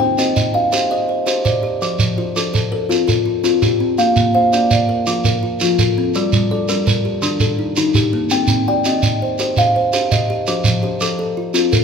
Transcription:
0.00 0.18 C4 medium
0.00 0.17 C5 medium
0.00 0.54 G5 medium
0.18 0.55 C4 medium
0.18 0.73 C5 medium
0.18 0.73 D#5 medium
0.18 shekere medium
0.36 0.53 D#5 medium
0.36 shekere medium
0.54 1.09 D#5 medium
0.54 1.09 F5 medium
0.72 1.09 G4 medium
0.72 1.09 C5 medium
0.72 shekere medium
0.91 1.08 C5 medium
0.91 1.45 D#5 medium
1.09 1.44 C5 medium
1.26 1.62 G4 medium
1.26 1.63 C5 medium
1.26 shekere medium
1.45 1.99 C5 medium
1.45 2.00 D5 medium
1.45 shekere medium
1.63 1.99 G4 medium
1.82 2.18 F3 medium
1.82 2.17 C5 medium
1.82 shekere medium
1.99 2.36 F3 medium
1.99 shekere medium
2.18 2.35 F4 medium
2.18 2.72 C5 medium
2.36 2.72 F3 medium
2.36 2.90 F4 medium
2.36 2.90 A4 medium
2.36 shekere medium
2.54 2.71 A4 medium
2.54 shekere medium
2.72 3.26 A4 medium
2.72 3.26 A#4 medium
2.89 3.26 C4 medium
2.89 3.26 F4 medium
2.89 shekere medium
3.08 3.24 F4 medium
3.08 3.62 A4 medium
3.08 shekere medium
3.26 3.61 F4 medium
3.44 3.79 C4 medium
3.44 3.80 F4 medium
3.44 shekere medium
3.62 4.17 F4 medium
3.62 4.17 G4 medium
3.62 shekere medium
3.80 4.17 C4 medium
3.98 4.35 A#3 medium
3.98 4.33 F5 medium
3.98 shekere medium
4.16 4.53 A#3 medium
4.16 shekere medium
4.34 4.89 C5 medium
4.34 4.89 F5 medium
4.53 4.89 A#3 medium
4.53 5.07 D5 medium
4.53 shekere medium
4.71 5.07 D5 medium
4.71 shekere medium
4.89 5.43 A#4 medium
5.07 5.43 F3 medium
5.07 5.25 F4 medium
5.07 shekere medium
5.25 5.79 A#4 medium
5.25 shekere medium
5.43 5.97 F4 medium
5.60 5.97 F3 medium
5.60 5.97 F4 medium
5.60 shekere medium
5.79 6.33 A4 medium
5.79 shekere medium
5.98 6.33 C4 medium
6.14 6.51 G3 medium
6.14 6.50 D5 medium
6.14 shekere medium
6.33 6.70 G3 medium
6.33 shekere medium
6.51 7.05 A4 medium
6.51 7.05 D5 medium
6.69 7.05 G3 medium
6.69 7.23 A#4 medium
6.69 shekere medium
6.87 7.23 A#4 medium
6.87 shekere medium
7.05 7.59 G4 medium
7.22 7.59 D#3 medium
7.22 7.41 D4 medium
7.22 shekere medium
7.40 7.95 A4 medium
7.40 shekere medium
7.59 8.13 D#4 medium
7.76 8.13 D#3 medium
7.76 8.13 D#4 medium
7.76 shekere medium
7.95 8.49 G4 medium
7.95 shekere medium
8.13 8.49 A#3 medium
8.30 8.67 C4 medium
8.30 8.67 G5 medium
8.30 shekere medium
8.47 8.85 C4 medium
8.47 shekere medium
8.68 9.21 D5 medium
8.68 9.21 G5 medium
8.85 9.21 C4 medium
8.85 9.39 D#5 medium
8.85 shekere medium
9.03 9.39 D#5 medium
9.03 shekere medium
9.22 9.75 C5 medium
9.39 9.75 G4 medium
9.39 9.75 C5 medium
9.39 shekere medium
9.57 10.10 D#5 medium
9.57 10.11 F5 medium
9.57 shekere medium
9.76 10.29 C5 medium
9.93 10.29 G4 medium
9.93 10.29 C5 medium
9.93 shekere medium
10.12 10.65 D#5 medium
10.12 shekere medium
10.30 10.65 G4 medium
10.47 10.83 F3 medium
10.47 10.83 C5 medium
10.47 shekere medium
10.64 11.01 F3 medium
10.64 shekere medium
10.83 11.36 G4 medium
10.83 11.37 C5 medium
11.01 11.36 F3 medium
11.01 11.55 A4 medium
11.01 shekere medium
11.19 11.54 A4 medium
11.37 11.84 F4 medium
11.54 11.84 C4 medium
11.54 11.84 F4 medium
11.54 shekere medium
11.72 11.84 A4 medium
11.72 11.84 A#4 medium
11.72 shekere medium

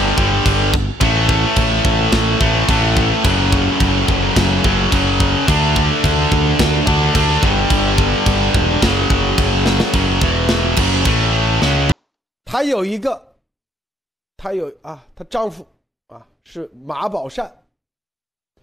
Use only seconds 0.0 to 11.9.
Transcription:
0.00 0.11 G1 loud
0.00 0.16 G2 medium
0.00 0.17 D3 medium
0.00 0.16 G3 medium
0.17 0.39 G1 medium
0.17 0.73 G2 medium
0.17 0.72 D3 medium
0.17 0.72 G3 medium
0.17 kick medium
0.46 0.89 G1 medium
0.46 kick medium
0.46 crash medium
0.74 kick medium
1.00 1.44 A1 loud
1.00 2.39 A2 loud
1.00 2.39 E3 loud
1.00 2.40 A3 loud
1.00 kick medium
1.00 crash medium
1.29 kick medium
1.56 1.79 A1 medium
1.56 kick medium
1.56 crash medium
1.85 2.06 A1 medium
1.85 kick medium
2.12 2.34 A1 loud
2.12 kick medium
2.12 snare loud
2.12 crash medium
2.41 2.62 A1 medium
2.41 2.67 A2 medium
2.41 2.68 E3 medium
2.41 2.70 A3 loud
2.41 kick medium
2.68 3.11 A1 medium
2.68 3.23 A2 medium
2.68 3.23 E3 medium
2.68 5.49 A3 medium
2.68 kick medium
2.68 crash medium
2.97 kick loud
3.24 3.68 F#1 loud
3.24 4.62 F#2 loud
3.24 4.63 C#3 loud
3.24 4.63 F#3 loud
3.24 kick loud
3.24 crash medium
3.52 kick medium
3.80 4.02 F#1 medium
3.80 kick medium
3.80 crash medium
4.08 4.30 F#1 medium
4.08 kick medium
4.36 4.58 F#1 loud
4.36 kick medium
4.36 snare loud
4.36 crash medium
4.64 4.86 F#1 loud
4.64 4.90 F#2 medium
4.64 4.91 C#3 medium
4.64 4.90 F#3 medium
4.64 kick medium
4.91 5.35 F#1 medium
4.91 5.46 F#2 medium
4.91 5.46 C#3 medium
4.91 5.47 F#3 medium
4.91 kick medium
4.91 crash medium
5.20 kick medium
5.47 5.90 D2 loud
5.47 6.85 D3 loud
5.47 6.86 A3 loud
5.47 6.85 D4 loud
5.47 kick loud
5.47 crash medium
5.76 kick medium
6.04 6.25 D2 medium
6.04 kick medium
6.04 crash medium
6.32 6.53 D2 medium
6.32 kick medium
6.59 6.81 D2 loud
6.59 kick medium
6.59 snare loud
6.59 crash medium
6.86 7.09 D2 loud
6.86 7.13 D3 medium
6.86 7.14 A3 medium
6.86 7.13 D4 medium
6.86 kick medium
7.14 7.37 D2 medium
7.14 7.41 D3 medium
7.14 7.42 A3 medium
7.14 7.42 D4 medium
7.14 kick medium
7.14 crash medium
7.42 7.64 G1 loud
7.42 8.80 G2 medium
7.42 8.81 D3 loud
7.42 8.82 G3 loud
7.42 kick loud
7.70 8.13 G1 loud
7.70 kick medium
7.70 crash medium
7.98 kick medium
8.26 8.48 G1 medium
8.26 kick medium
8.26 crash medium
8.54 8.76 E1 medium
8.54 kick medium
8.82 9.04 F#1 loud
8.82 9.92 F#2 loud
8.82 9.93 C#3 loud
8.82 9.93 F#3 loud
8.82 kick medium
8.82 snare loud
8.82 crash medium
9.10 9.32 F#1 loud
9.10 kick loud
9.38 9.81 F#1 medium
9.38 kick loud
9.38 crash medium
9.66 snare medium
9.80 snare loud
9.93 10.20 F#1 medium
9.93 10.22 F#2 loud
9.93 10.22 C#3 loud
9.93 10.22 F#3 loud
9.93 kick loud
9.93 crash medium
10.21 10.74 E1 loud
10.21 10.77 E2 medium
10.21 10.78 B2 medium
10.21 10.78 E3 loud
10.21 kick loud
10.48 snare loud
10.48 crash medium
10.77 11.04 F#1 medium
10.77 11.06 F#2 loud
10.77 11.05 C#3 medium
10.77 11.06 F#3 loud
10.77 kick loud
10.77 crash loud
11.05 11.58 A1 loud
11.05 11.61 A2 loud
11.05 11.61 E3 medium
11.05 11.61 A3 loud
11.05 kick loud
11.05 crash medium
11.62 11.88 C#2 medium
11.62 11.89 C#3 medium
11.62 11.89 G#3 loud
11.62 11.90 C#4 loud
11.62 snare medium

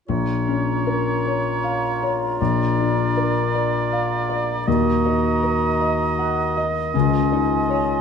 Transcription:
0.08 2.36 A#1 soft
0.08 2.39 A#2 soft
0.08 4.63 F4 soft
0.08 2.36 C#5 soft
0.08 4.64 A#5 soft
0.47 2.43 C#4 soft
0.47 1.09 C#4 soft
0.86 3.15 A#4 soft
0.86 1.48 A#4 soft
1.25 2.01 C#5 soft
1.25 1.87 C#5 soft
1.63 3.91 F5 soft
1.63 2.25 F5 soft
2.02 2.43 C#5 soft
2.02 2.40 C#5 soft
2.41 4.64 A#1 soft
2.41 4.70 A#2 soft
2.41 4.69 D5 soft
2.78 4.70 D4 soft
2.78 3.39 D4 soft
3.16 5.41 A#4 soft
3.16 3.77 A#4 soft
3.54 4.28 D5 soft
3.54 4.14 D5 soft
3.92 4.70 F5 soft
3.92 4.52 F5 soft
4.29 4.67 D5 soft
4.29 4.70 D5 soft
4.67 6.91 D#2 soft
4.67 6.98 D#3 soft
4.67 6.63 F#4 soft
4.67 8.01 D#5 soft
4.67 6.63 A#5 soft
5.05 7.31 D#4 soft
5.05 5.65 D#4 soft
5.42 6.97 A#4 soft
5.42 6.03 A#4 soft
5.81 6.41 D#5 soft
5.81 6.56 D#5 soft
6.19 6.97 F#5 soft
6.19 6.79 F#5 soft
6.57 8.01 D#5 soft
6.57 6.95 D#5 soft
6.94 8.01 C#2 soft
6.94 8.01 C#3 soft
6.94 8.01 F4 soft
6.94 8.01 G#5 medium
7.32 7.92 D#4 soft
7.32 8.01 D#4 soft
7.69 8.01 C#5 soft

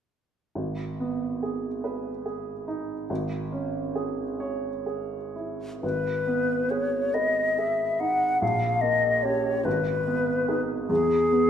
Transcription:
0.55 3.05 G#1 soft
1.00 1.68 B3 soft
1.43 2.09 G#4 soft
1.84 2.50 B4 soft
2.26 2.93 G#4 soft
2.68 3.10 D#4 soft
3.10 5.79 G#1 soft
3.52 4.22 C#4 soft
3.95 4.68 G#4 soft
4.40 5.16 C#5 soft
4.86 5.65 G#4 soft
5.36 5.83 E4 soft
5.83 8.38 G#1 soft
5.83 6.72 B4 soft
6.27 6.97 B3 soft
6.70 7.41 G#4 soft
6.70 7.15 C#5 soft
7.14 7.84 B4 soft
7.14 7.60 D#5 soft
7.58 8.25 G#4 soft
7.58 8.02 E5 soft
8.00 8.41 D#4 soft
8.00 8.41 F#5 soft
8.41 9.62 A#1 soft
8.41 8.83 F5 soft
8.81 9.49 A#3 soft
8.81 9.25 D#5 soft
9.23 9.62 C#4 soft
9.23 9.62 G4 soft
9.23 9.66 C#5 soft
9.65 10.86 G#1 soft
9.65 10.62 B4 soft
10.07 10.73 B3 soft
10.48 10.86 D#4 soft
10.48 10.86 G#4 soft
10.89 11.49 E2 soft
10.89 11.49 G#4 medium
11.32 11.49 B3 soft

